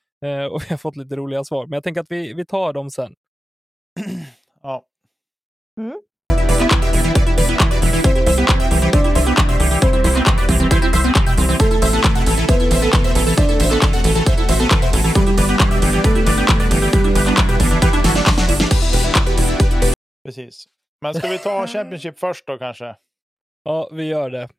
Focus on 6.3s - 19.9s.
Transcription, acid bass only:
6.38 E4
6.49 E3
6.60 B3
6.71 E3
6.82 B2
6.93 E3
7.04 E3
7.15 E3
7.26 E4
7.38 E3
7.49 B3
7.60 E3
7.71 B2
7.82 E3
7.93 E3
8.04 E3
8.15 E4
8.26 E3
8.38 B3
8.49 E3
8.60 B2
8.71 E3
8.82 E3
8.93 E3
9.04 E4
9.15 E3
9.26 B3
9.38 E3
9.49 B2
9.60 E3
9.71 E3
9.82 E3
9.93 E4
10.04 E3
10.15 B3
10.26 E3
10.38 B2
10.49 E3
10.60 E3
10.71 E3
10.82 E4
10.93 E3
11.04 B3
11.15 E3
11.26 B2
11.38 E3
11.49 E3
11.60 E3
11.71 E4
11.82 E3
11.93 B3
12.04 E3
12.15 B2
12.26 E3
12.38 E3
12.49 E3
12.60 E4
12.71 E3
12.82 B3
12.93 E3
13.04 B2
13.15 E3
13.26 E3
13.38 E3
13.49 E4
13.60 E3
13.71 B3
13.82 E3
13.93 B2
14.04 E3
14.15 E3
14.26 E3
14.38 E4
14.49 E3
14.60 B3
14.71 E3
14.82 B2
14.93 E3
15.04 E3
15.15 E3
15.26 E4
15.38 E3
15.49 B3
15.60 E3
15.71 B2
15.82 E3
15.93 E3
16.04 E3
16.15 E4
16.26 E3
16.38 B3
16.49 E3
16.60 B2
16.71 E3
16.82 E3
16.93 E3
17.04 E4
17.15 E3
17.26 B3
17.38 E3
17.49 B2
17.60 E3
17.71 E3
17.82 E3
17.93 E4
18.04 E3
18.15 A3
18.26 E3
18.38 F#3
18.49 E4
18.60 E3

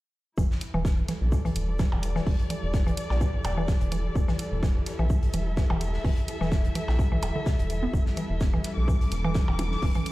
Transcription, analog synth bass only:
0.38 E1
0.74 E1
1.21 B1
1.56 E1
1.92 E1
2.27 E1
2.63 E1
3.10 B1
3.45 E1
3.81 E1
4.15 E1
4.52 E1
4.99 B1
5.34 E1
5.70 E1
6.04 E1
6.41 E1
6.88 B1
7.23 E1
7.59 E1
7.93 E1
8.30 E1
8.77 B1
9.12 E1
9.48 E1
9.82 E1

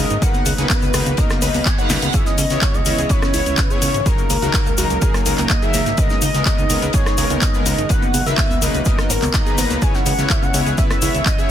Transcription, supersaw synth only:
0.22 C#3 A#3 D#4 B4
0.58 C#3 A#3 D#4 B4
0.94 C#3 A#3 D#4 B4
1.18 C#3 A#3 D#4 A#4
1.42 C#3 A#3 D#4 B4
1.78 C#3 A#3 D#4 B4
2.14 C#3 B3 E4 C#5
2.50 C#3 B3 E4 C#5
2.86 C#3 B3 E4 C#5
3.10 C#3 B3 E4 B4
3.34 C#3 B3 E4 C#5
3.70 C#3 B3 E4 C#5
4.06 C#3 F#3 D#4 A#4
4.42 C#3 F#3 D#4 A#4
4.78 C#3 F#3 D#4 A#4
5.02 C#3 F#3 D#4 G#4
5.26 C#3 F#3 D#4 A#4
5.62 C#3 F#3 D#4 A#4
5.98 C#3 G#3 B3 A#4
6.34 C#3 G#3 B3 A#4
6.70 C#3 G#3 B3 A#4
6.94 C#3 G#3 B3 G#4
7.18 C#3 G#3 B3 A#4
7.54 C#3 G#3 B3 A#4
7.90 C#3 A#3 D#4 B4
8.26 C#3 A#3 D#4 B4
8.62 C#3 A#3 D#4 B4
8.86 C#3 A#3 D#4 A#4
9.34 C#3 A#3 D#4 D#5
9.46 C#3 A#3 D#4 B4
9.58 A#3 D#4 B4
9.82 C#3 B3 E4 C#5
10.18 C#3 B3 E4 C#5
10.54 C#3 B3 E4 C#5
10.78 C#3 B3 E4 B4
11.02 C#3 B3 E4 C#5
11.38 C#3 B3 E4 C#5

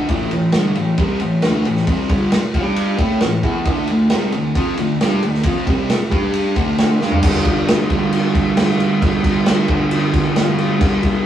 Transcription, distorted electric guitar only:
0.09 A2 E3 A3
0.33 A2 E3
0.54 G2 D3 G3
0.77 A2 E3
0.98 C3 G3 C4
1.22 A2 E3
1.43 D3 A3 D4
1.66 A2 E3
1.88 C3 G3 C4
2.09 G2 D3 G3
2.33 muted distorted electric guitar stroke
2.54 G3 D4 G4
2.98 A3 E4 A4
3.21 A2 E3
3.44 E3 B3 E4
3.66 D3 A3 D4
3.90 D3 A3
4.11 C3 G3 C4
4.33 D3 A3
4.55 F3 C4 F4
4.78 D3 A3
5.01 G3 D4 G4
5.23 D3 A3
5.46 F3 C4 F4
5.67 C3 G3 C4
5.89 muted distorted electric guitar stroke
6.10 G3 D4 G4
6.56 D3 A3 D4
7.01 G3 D4 G4
7.22 G2 D3 G3
7.90 G2 D3 G3
9.02 G2 D3 G3
9.68 G2 D3 G3
10.79 G2 D3 G3

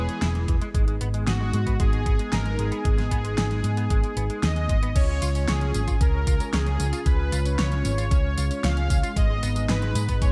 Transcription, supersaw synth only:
Already playing: G#4
1.28 F#4
1.80 G#4
2.32 A#4
2.59 G#4
4.44 D#5
4.96 C#5
5.49 G#4
6.01 A#4
6.54 G#4
7.07 B4
7.59 C#5
8.64 F5
9.17 D#5
9.69 B4
10.22 C#5

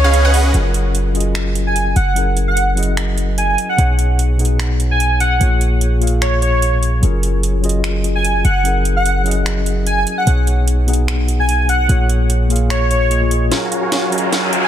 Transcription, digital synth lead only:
Already playing: C#5
1.67 G#5
1.96 F#5
2.48 F#5
3.38 G#5
3.49 G#5
3.69 F#5
4.91 G#5
5.21 F#5
6.22 C#5
6.42 C#5
8.15 G#5
8.45 F#5
8.96 F#5
9.87 G#5
9.98 G#5
10.18 F#5
11.40 G#5
11.69 F#5
12.70 C#5
12.91 C#5
14.64 G#5

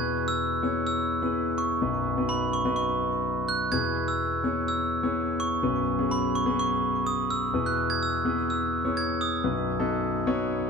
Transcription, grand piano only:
Already playing: E2 B2 B3 E4 G#4 B4
0.63 B3 E4 G#4 C#5
1.22 B3 E4 G#4 B4
1.82 B1 F#2 B3 D#4 F#4 B4
2.17 B3 D#4 F#4 B4
2.65 B3 D#4 F#4 B4
3.72 E2 B2 B3 E4 G#4 B4
4.44 B3 E4 G#4 C#5
5.03 B3 E4 G#4 C#5
5.63 B1 F#2 B3 C#4 F#4 B4
5.99 B3 C#4 F#4 G#4
6.46 B3 C#4 F#4 G#4
7.53 E2 B2 B3 E4 G#4 B4
8.25 B3 E4 G#4 B4
8.85 B3 E4 G#4 C#5
9.44 B1 F#2 B3 D#4 F#4 B4
9.80 B3 D#4 F#4 A4
10.27 B3 D#4 F#4 C#5

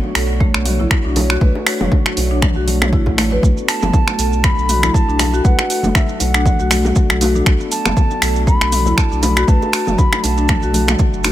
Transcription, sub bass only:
0.15 B1
0.55 B1
1.05 B1
1.41 B1
1.81 F#1
2.17 B1
2.56 B1
3.07 A1
3.43 B1
3.82 F#1
4.19 B1
4.58 B1
5.08 B1
5.45 B1
5.84 F#1
6.20 B1
6.60 B1
7.10 B1
7.46 B1
7.86 F#1
8.22 B1
8.61 B1
9.12 B1
9.48 B1
9.87 F#1
10.24 B1
10.63 B1
11.13 F#1

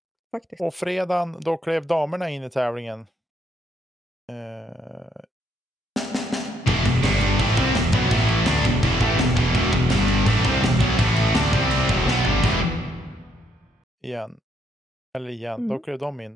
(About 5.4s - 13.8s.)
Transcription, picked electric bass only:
6.67 E1
6.86 E1
7.03 G1
7.40 A1
7.57 C2
7.74 E1
7.93 B1
8.12 A1
8.46 D2
8.65 E1
8.84 E1
9.01 A1
9.18 E1
9.37 E1
9.55 E1
9.73 E1
9.91 G1
10.27 A1
10.45 C2
10.63 E1
10.81 B1
10.99 A1
11.35 D2
11.53 C2
11.90 E1
12.06 B1
12.26 G1
12.44 E1

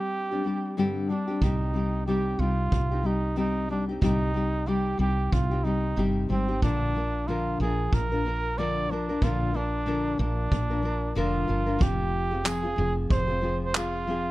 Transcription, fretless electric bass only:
1.42 C2
2.39 C2
2.72 C2
4.02 C2
4.99 C2
5.33 C2
5.97 G1
6.30 G#1
6.62 A#1
7.60 A#1
7.92 A#1
9.22 A#1
10.19 A#1
10.52 A#1
11.16 F1
11.49 G1
11.81 F1
12.78 F1
13.10 F1

